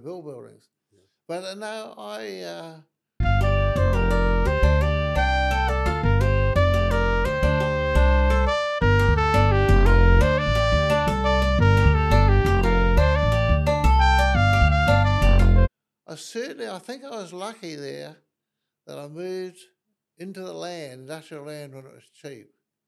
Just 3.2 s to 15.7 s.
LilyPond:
<<
  \new Staff \with { instrumentName = "Trumpet" } { \time 4/4 \key g \minor \tempo 4 = 173 f''8 d''4 c''8 bes'4. c''8~ | c''8 d''4 g''4. a'4 | bes'8 c''4 d''4 bes'4 c''8~ | c''2. d''4 |
bes'4 a'4 g'4 bes'4 | c''8 d''2 r8 d''4 | bes'4 a'4 g'4 bes'4 | c''8 d''4 r4. g''4 |
f''4 f''4 d''4 r8 c''8 | }
  \new Staff \with { instrumentName = "Cuban tres" } { \time 4/4 \key g \minor f'8 g'4 d''8 g'8 d''4 g'8 | d'8 g'4 d'4 a'8 d''8 f'8~ | f'8 g'4 d''8 g'8 d''4 g'8 | d'8 g'4 d'4 a'8 r4 |
r8 g'4 d'4 g'8 f'4 | d'4 g'4 d'8 a'4 d''8~ | d''8 g'4 d'4 g'8 f'4 | d'4 g'4 d'8 a'4 d''8~ |
d''8 g'4 d'4 g'8 f'4 | }
  \new Staff \with { instrumentName = "Upright bass" } { \clef bass \time 4/4 \key g \minor g,,4. f,,2 d,8 | d,4. c,2 d,8 | g,,4. f,,2 d,8 | d,4. c,4. r4 |
g,,8. d,8. g,,4 f,,4. | d,8. a,,8. d,4 c,4. | g,,8. d,8. g,,4 f,,4. | d,8. a,,8. d,4 c,4. |
g,,8. d,8. g,,4 f,,4. | }
>>